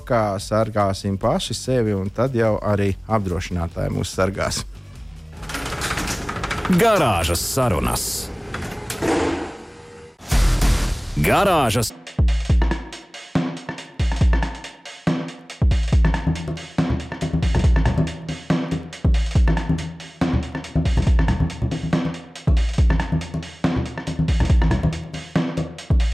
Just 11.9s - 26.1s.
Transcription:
12.07 closed hi-hat
12.19 kick
12.28 open hi-hat
12.40 closed hi-hat
12.45 closed hi-hat
12.50 kick, closed hi-hat
12.62 cross-stick
12.71 cross-stick, closed hi-hat
12.92 closed hi-hat
13.14 open hi-hat
13.35 snare, closed hi-hat
13.57 closed hi-hat
13.69 cross-stick
13.78 closed hi-hat
14.00 kick, open hi-hat
14.12 cross-stick, closed hi-hat
14.16 closed hi-hat
14.21 kick, closed hi-hat
14.33 cross-stick
14.43 cross-stick, closed hi-hat
14.55 closed hi-hat
14.64 closed hi-hat
14.85 open hi-hat
15.07 snare, closed hi-hat
15.28 closed hi-hat
15.50 closed hi-hat
15.62 kick
15.71 kick, open hi-hat
15.83 closed hi-hat
15.88 closed hi-hat
15.93 kick, closed hi-hat
16.05 cross-stick, muted conga, high conga
16.14 cross-stick, closed hi-hat
16.27 high conga
16.35 closed hi-hat
16.48 muted conga
16.57 open hi-hat
16.78 snare, closed hi-hat, muted conga
16.90 low conga
17.00 closed hi-hat
17.12 cross-stick
17.21 closed hi-hat, muted conga
17.33 high conga
17.43 kick, open hi-hat
17.55 cross-stick, closed hi-hat, muted conga, low conga
17.59 closed hi-hat
17.64 kick, closed hi-hat
17.76 cross-stick, high conga
17.86 cross-stick, closed hi-hat, low conga
17.98 muted conga, high conga, low conga
18.07 closed hi-hat
18.28 open hi-hat, muted conga
18.50 snare, closed hi-hat
18.71 closed hi-hat, muted conga
18.93 closed hi-hat
19.05 kick, muted conga
19.14 open hi-hat
19.26 closed hi-hat
19.31 closed hi-hat
19.35 kick, closed hi-hat
19.48 cross-stick, muted conga, high conga
19.57 cross-stick, closed hi-hat
19.69 high conga
19.78 closed hi-hat, muted conga
20.00 open hi-hat
20.21 snare, closed hi-hat, muted conga
20.33 low conga
20.43 closed hi-hat
20.55 cross-stick, muted conga
20.64 closed hi-hat
20.76 high conga
20.85 kick, open hi-hat
20.97 cross-stick, closed hi-hat, muted conga, low conga
21.02 closed hi-hat
21.07 kick, closed hi-hat
21.19 cross-stick, high conga
21.28 cross-stick, closed hi-hat, muted conga, low conga
21.40 high conga, low conga
21.50 closed hi-hat
21.62 low conga
21.71 open hi-hat, muted conga
21.83 high conga
21.93 snare, closed hi-hat
22.05 muted conga
22.14 closed hi-hat
22.36 closed hi-hat
22.47 kick, muted conga
22.57 open hi-hat
22.69 closed hi-hat
22.74 closed hi-hat
22.78 kick, closed hi-hat
22.90 cross-stick, muted conga, high conga
23.00 cross-stick, closed hi-hat
23.12 high conga
23.21 closed hi-hat
23.34 muted conga
23.43 open hi-hat
23.64 snare, closed hi-hat, muted conga
23.76 low conga
23.85 closed hi-hat
23.97 cross-stick
24.07 closed hi-hat, muted conga
24.19 high conga
24.28 kick, open hi-hat
24.40 cross-stick, closed hi-hat, muted conga, low conga
24.45 closed hi-hat
24.50 kick, closed hi-hat
24.62 cross-stick, high conga
24.71 cross-stick, closed hi-hat, low conga
24.83 muted conga, high conga, low conga
24.93 closed hi-hat
25.13 open hi-hat, muted conga
25.35 snare, closed hi-hat
25.57 closed hi-hat, muted conga
25.78 closed hi-hat
25.90 kick, muted conga
26.00 open hi-hat

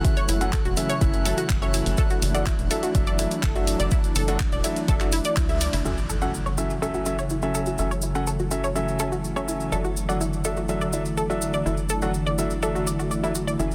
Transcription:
Already playing: C#3 E3 F#3 A3 E4 F#6
0.05 F#3 C#4 A4 E5, kick, closed hi-hat, cabasa
0.17 C#5, closed hi-hat, cabasa
0.29 F#1 E4, open hi-hat, cabasa
0.41 F#3 C#4 A4 F#5, closed hi-hat, cabasa
0.53 A4, kick, clap, closed hi-hat, cabasa
0.65 E1 F#4, closed hi-hat, cabasa
0.77 F#3 C#4 A4 E5, open hi-hat, cabasa
0.89 C#5, closed hi-hat, cabasa
1.01 F#1 F#3 C#4 E4 A4 E5, kick, closed hi-hat, cabasa
1.13 closed hi-hat, cabasa
1.25 F#3 C#4 A4 E5, open hi-hat, cabasa
1.37 F#4, closed hi-hat, cabasa
1.49 F#1, kick, clap, closed hi-hat, cabasa
1.62 F#3 C#4 A4 C#5 E5, closed hi-hat, cabasa
1.74 E4, open hi-hat, cabasa
1.86 F#1, open hi-hat, cabasa
1.97 F#3 D4 A4 E5, kick, closed hi-hat, cabasa
2.10 F#4, closed hi-hat, cabasa
2.22 F#1, open hi-hat, cabasa
2.35 F#3 D4 A4 D5 F#5, closed hi-hat, cabasa
2.46 E4, kick, clap, closed hi-hat, cabasa
2.59 E1, closed hi-hat, cabasa
2.71 F#3 D4 A4 E5, open hi-hat, cabasa
2.83 F#4, closed hi-hat, cabasa
2.95 F#1 F#3 D4 A4 E5, kick, closed hi-hat, cabasa
3.07 D5, closed hi-hat, cabasa
3.19 F#3 D4 E4 A4 E5, open hi-hat, cabasa
3.31 closed hi-hat, cabasa
3.43 F#1 A4, kick, clap, closed hi-hat, cabasa
3.55 F#3 D4 F#4 A4 E5, closed hi-hat, cabasa
3.67 open hi-hat, cabasa
3.80 F#1 D5, closed hi-hat, cabasa
3.91 F#3 D4 E4 A4 E5, kick, closed hi-hat, cabasa
4.04 closed hi-hat, cabasa
4.15 F#1 A4, open hi-hat, cabasa
4.28 F#3 D4 F#4 A4 F#5, closed hi-hat, cabasa
4.40 kick, clap, closed hi-hat, cabasa
4.52 E1 D5, closed hi-hat, cabasa
4.64 F#3 D4 E4 A4 E5, open hi-hat, cabasa
4.76 closed hi-hat, cabasa
4.88 F#1 F#3 D4 A4 E5, kick, closed hi-hat, cabasa
5.00 F#4, clap, closed hi-hat, cabasa
5.12 E4, open hi-hat, cabasa
5.24 D5, closed hi-hat, cabasa
5.36 C#2 E4, kick, clap, closed hi-hat, cabasa
5.49 F#3 D4 A4 E5, closed hi-hat, cabasa
5.61 D5, open hi-hat, cabasa
5.73 F#1 E4, open hi-hat, cabasa
5.85 F#1 C#3 E3 F#3 A3 C#4 E4 A4 E5, impact, cabasa
5.98 cabasa
6.09 A4, cabasa
6.22 F#3 C#4 F#4 A4 F#5, cabasa
6.34 cabasa
6.46 C#5, cabasa
6.58 F#3 C#4 E4 A4 E5, cabasa
6.70 cabasa
6.82 F#3 C#4 A4 E5, cabasa
6.94 F#4, cabasa
7.06 F#3 C#4 A4 E5, cabasa
7.19 C#5, cabasa
7.30 E4, cabasa
7.42 F#3 C#4 A4 E5, cabasa
7.55 A4, cabasa
7.66 F#4, cabasa
7.78 F#1 F#3 C#4 A4 E5, cabasa
7.91 C#5, cabasa
8.02 E4, cabasa
8.15 F#3 C#4 A4 F#5, cabasa
8.27 A4, cabasa
8.39 F#4, cabasa
8.51 F#3 C#4 A4 E5, cabasa
8.64 C#5, cabasa
8.75 F#3 C#4 E4 A4 E5, cabasa
8.88 cabasa
8.99 F#3 C#4 A4 E5, cabasa
9.12 F#4, cabasa
9.24 cabasa
9.36 F#3 C#4 A4 C#5 E5, cabasa
9.48 E4, cabasa
9.60 cabasa
9.72 F#1 D3 F#3 D4 A4 E5, cabasa
9.85 F#4, cabasa
9.97 cabasa
10.09 F#3 D4 A4 D5 F#5, cabasa
10.21 E4, cabasa
10.33 cabasa
10.44 F#3 D4 A4 E5, cabasa
10.57 F#4, cabasa
10.69 F#3 D4 A4 E5, cabasa
10.81 D5, cabasa
10.93 F#3 D4 E4 A4 E5, cabasa
11.05 cabasa
11.17 A4, cabasa
11.30 F#3 D4 F#4 A4 E5, cabasa
11.42 cabasa
11.53 D5, cabasa
11.66 F#1 F#3 D4 E4 A4 E5, cabasa
11.77 cabasa
11.89 A4, cabasa
12.02 F#3 D4 F#4 A4 F#5, cabasa
12.14 cabasa
12.27 D5, cabasa
12.38 F#3 D4 E4 A4 E5, cabasa
12.50 cabasa
12.63 F#3 D4 A4 E5, cabasa
12.75 F#4, cabasa
12.87 D5, cabasa
12.99 F#4, cabasa
13.11 D5, cabasa
13.23 F#3 D4 E4 A4 E5, cabasa
13.35 F#4, cabasa
13.47 D5, cabasa
13.59 F#1 C#3 F#3 C#4 E4 A4 E5, cabasa
13.71 cabasa

